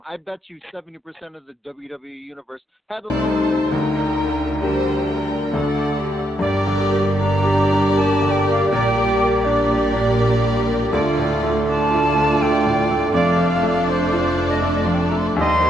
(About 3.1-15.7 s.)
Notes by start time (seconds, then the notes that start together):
Already playing: C2 C3 A3 D#4 A4 C5 D5 A5
3.27 C5
3.71 D2 D3 D#4 A#4 G5
4.60 G3 D4 G4 A#4 C5 G5
5.08 A#4
5.53 D2 D3 A3 F#4 A4 D5 F#5
5.98 G4
6.39 G1 G2 G3 G4 A#4 D5
6.67 D3
6.92 A#3
7.19 D4 G4 A#4 D5 A#5
7.47 G4
7.72 D4
7.96 A#3 A5
8.22 D3
8.31 G5
8.48 A#3 F5
8.70 A#1 A#2 G3 G4 A#4 D5 G5
8.98 G3
9.22 A#3
9.44 D4 G4 A#4 D5
9.71 G4
9.95 D4
10.20 A#3
10.45 G3
10.67 A#3
10.91 D2 A3 F4 A4 D5
11.18 A2
11.43 A3
11.67 D4 F4 A4 D5 A5
11.94 F4
12.17 D4
12.42 A3 G5
12.67 A2
12.90 A3
13.11 F1 F2 A3 D4 F4 A4 D5 F5
13.36 F3
13.63 A3
13.87 D4 C5
14.12 F4
14.37 D4
14.51 D#5
14.62 A3 D5
14.76 D#5
14.85 F3 F5
14.94 G5
15.02 A5
15.09 A3 A#5
15.18 C6
15.28 D6
15.36 D#2 G3 D#4 G4 C5 D#5 C6
15.60 D#3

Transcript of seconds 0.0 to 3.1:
I bet you seventy percent of the WWE universe had to